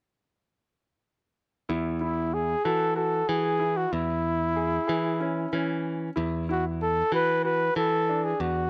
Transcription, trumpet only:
2.02 2.35 E4 medium
2.34 2.66 G#4 medium
2.65 2.96 A4 medium
2.97 3.30 A4 medium
3.28 3.79 G#4 medium
3.77 3.94 F#4 medium
3.92 5.84 E4 medium
6.51 6.65 F#4 medium
6.82 7.11 A4 medium
7.15 7.43 B4 medium
7.45 7.74 B4 medium
7.77 8.26 A4 medium
8.24 8.42 G#4 medium
8.41 8.69 F#4 medium

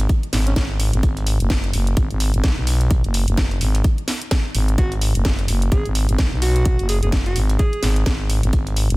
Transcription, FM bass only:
0.33 0.55 G#1 loud
0.93 1.02 G#1 loud
1.03 1.38 G#1 loud
1.40 1.72 F#1 medium
1.73 1.95 F#1 medium
1.97 2.08 G#1 loud
2.11 2.32 G#1 loud
2.34 2.42 G#1 loud
2.44 2.55 B1 loud
2.57 3.02 B1 medium
3.04 3.25 F#1 medium
3.28 3.59 F#1 medium
3.61 3.83 G#1 medium
4.55 4.77 G#1 medium
5.15 5.47 F#1 medium
5.48 5.70 F#1 medium
5.72 5.83 G#1 loud
5.85 6.07 G#1 medium
6.09 6.17 G#1 medium
6.32 6.77 B1 medium
6.79 7.00 F#1 medium
7.03 7.34 F#1 medium
7.36 7.58 G#1 medium
7.83 8.05 G#1 loud
8.43 8.51 G#1 loud
8.53 8.88 G#1 loud
8.90 8.96 F#1 medium

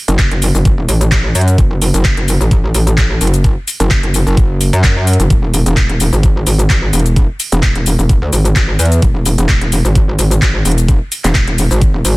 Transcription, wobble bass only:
0.08 0.29 F#1 loud
0.31 0.53 F#1 loud
0.55 0.76 F#1 loud
0.78 0.87 E1 loud
0.89 1.33 A1 loud
1.35 1.57 F#2 medium
1.58 1.92 F#1 loud
1.94 2.15 F#1 loud
2.17 2.39 F#1 loud
2.40 2.73 A1 loud
2.75 3.19 A1 loud
3.21 3.55 F#1 medium
3.80 4.01 F#1 medium
4.03 4.25 F#1 loud
4.27 4.71 F#1 medium
4.73 5.18 F#2 loud
5.20 5.29 F#1 loud
5.30 5.64 E1 medium
5.66 5.87 E1 loud
5.89 6.11 E1 loud
6.13 6.45 G#1 medium
6.47 6.91 G#1 loud
6.93 7.27 E1 loud
7.52 7.74 E1 loud
7.75 7.97 E1 loud
7.99 8.20 E1 loud
8.22 8.31 D2 loud
8.33 8.77 G#1 loud
8.79 9.01 E2 loud
9.02 9.36 E1 loud
9.38 9.60 E1 loud
9.61 9.83 E1 loud
9.85 10.17 G#1 loud
10.19 10.64 G#1 loud
10.65 10.99 E1 loud
11.24 11.46 E1 loud
11.47 11.69 E1 loud
11.71 11.92 G#1 loud
11.94 12.03 E1 loud
12.05 12.16 G#1 loud

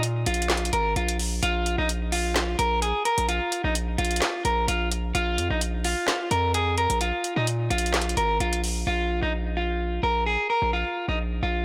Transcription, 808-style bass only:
0.00 0.25 A#2 loud
0.26 0.71 A#1 loud
0.73 0.95 G#1 loud
0.96 1.41 A#1 loud
1.43 1.77 A#1 loud
1.78 2.56 A#1 loud
2.59 2.93 A#1 loud
3.18 3.40 A#1 loud
3.64 3.97 A#1 loud
3.98 4.21 A#1 loud
4.45 4.67 A#1 loud
4.68 5.13 A#1 loud
5.15 5.40 A#1 loud
5.38 5.50 F2 loud
5.50 5.95 A#1 loud
6.31 6.87 F2 loud
6.90 7.12 A#1 loud
7.36 7.69 A#2 loud
7.71 8.15 A#1 loud
8.17 8.39 G#1 loud
8.40 8.85 A#1 loud
8.87 9.21 A#1 loud
9.22 10.00 A#1 loud
10.03 10.37 A#1 loud
10.62 10.84 A#1 loud
11.08 11.41 A#1 loud
11.43 11.64 A#1 loud

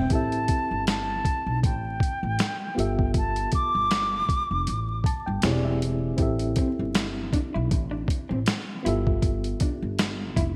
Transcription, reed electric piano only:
0.00 0.13 G#3 medium
0.00 0.09 C4 medium
0.00 0.12 D4 medium
0.00 0.12 E5 medium
0.09 2.72 C4 medium
0.09 2.73 E4 medium
0.09 2.73 G4 medium
0.13 2.74 A4 medium
0.13 2.75 E5 medium
2.75 5.38 B3 medium
2.75 5.38 F4 medium
2.75 5.39 G4 medium
2.79 5.40 A4 medium
2.79 5.40 E5 medium
5.06 5.25 A5 medium
5.26 5.42 G5 medium
5.43 6.16 C4 medium
5.43 6.17 E4 medium
5.43 6.18 G4 medium
5.43 6.20 G#4 medium
5.43 5.51 C#5 medium
5.43 5.63 G#5 medium
5.52 6.23 D5 medium
5.65 6.15 E5 medium
6.17 8.79 C4 medium
6.17 8.80 E4 medium
6.17 8.81 G4 medium
6.21 8.82 A4 medium
6.21 8.82 E5 medium
8.83 10.55 B3 medium
8.83 10.55 F4 medium
8.83 10.55 G4 medium
8.87 10.55 A4 medium
8.87 10.55 E5 medium

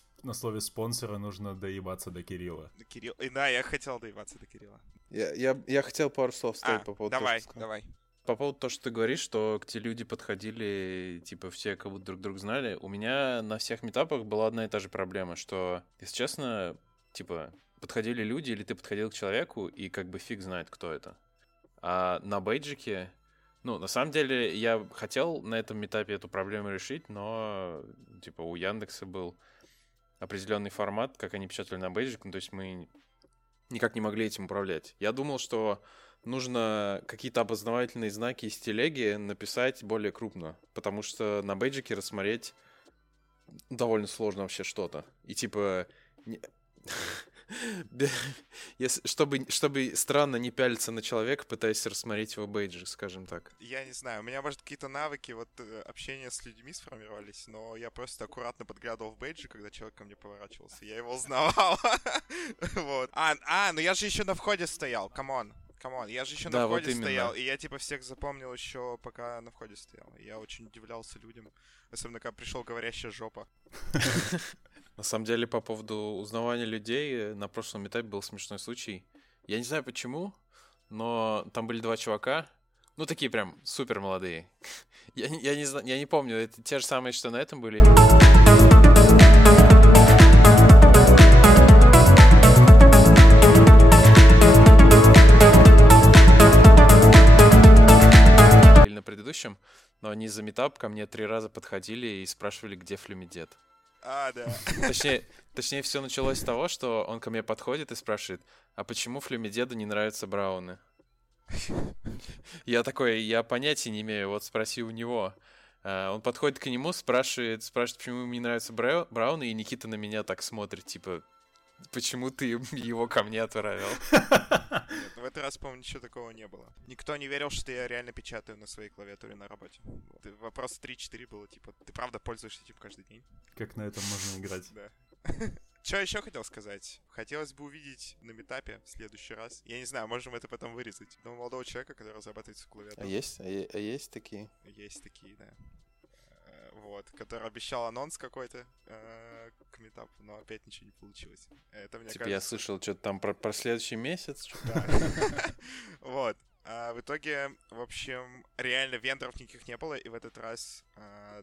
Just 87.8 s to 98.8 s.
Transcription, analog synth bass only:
87.85 87.93 A1 medium
87.97 88.06 A1 loud
88.10 88.18 A1 medium
88.34 88.43 A1 medium
88.46 88.56 A1 loud
88.59 88.68 A1 loud
88.84 88.93 A1 medium
88.96 89.05 A1 loud
89.09 89.17 A1 medium
89.34 89.42 A1 medium
89.46 89.55 A1 loud
89.58 89.67 A1 loud
89.83 89.92 A1 medium
89.95 90.04 A1 loud
90.08 90.17 A1 medium
90.33 90.41 A1 medium
90.45 90.54 A1 loud
90.58 90.66 A1 medium
90.82 90.91 B1 medium
90.94 91.04 B1 loud
91.07 91.16 B1 medium
91.32 91.40 B1 medium
91.44 91.53 B1 loud
91.57 91.65 B1 medium
91.81 91.90 B1 medium
91.93 92.03 B1 loud
92.06 92.15 F#1 medium
92.31 92.40 A1 medium
92.43 92.52 B1 loud
92.56 92.64 B1 loud
92.81 92.89 A1 medium
92.93 93.02 A1 loud
93.05 93.14 A1 medium
93.30 93.39 A1 medium
93.42 93.51 A1 loud
93.55 93.64 A1 medium
93.80 93.88 A1 medium
93.92 94.01 A1 loud
94.05 94.13 A1 medium
94.29 94.38 A1 medium
94.41 94.51 A1 loud
94.54 94.63 A1 medium
94.79 94.88 A1 medium
94.91 95.00 A1 loud
95.04 95.12 A1 medium
95.29 95.37 A1 medium
95.41 95.50 A1 loud
95.53 95.62 A1 medium
95.78 95.87 A1 medium
95.90 95.99 A1 loud
96.03 96.12 A1 medium
96.28 96.36 A1 medium
96.40 96.49 A1 loud
96.53 96.61 A1 medium
96.77 96.86 A1 medium
96.89 96.99 A1 loud
97.02 97.11 A1 loud
97.27 97.36 A1 medium
97.39 97.48 A1 loud
97.52 97.60 A1 medium
97.77 97.85 A1 medium
97.88 97.98 A1 loud
98.01 98.10 A1 medium
98.26 98.35 A1 medium
98.38 98.47 A1 loud
98.51 98.60 A1 loud
98.76 98.84 B1 medium

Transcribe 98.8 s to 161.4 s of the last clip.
или на предыдущем, но они за метап ко мне три раза подходили и спрашивали, где флюмидет. А, да. Точнее, точнее, все началось с того, что он ко мне подходит и спрашивает, а почему флюмидеду не нравятся брауны? Я такой, я понятия не имею, вот спроси у него. А, Он подходит к нему, спрашивает, спрашивает, почему ему не нравятся брау- брауны, и Никита на меня так смотрит, типа, почему ты его ко мне отправил? Нет, в этот раз, по-моему, ничего такого не было. Никто не верил, что я реально печатаю на своей клавиатуре на работе. Вот. Вопрос 3-4 было, типа, ты правда пользуешься этим каждый день? Как на этом можно играть? Да. Что еще хотел сказать? Хотелось бы увидеть на метапе в следующий раз. Я не знаю, можем это потом вырезать. Но молодого человека, который разрабатывает всю А клавиатуру. есть, а а есть такие? Есть такие, да. Э, Вот, который обещал анонс какой-то э, к метапу, но опять ничего не получилось. Это мне Типа я кажется... слышал что-то там про, про следующий месяц. Вот. А в итоге, в общем, реально вендоров никаких не было, и в этот раз а,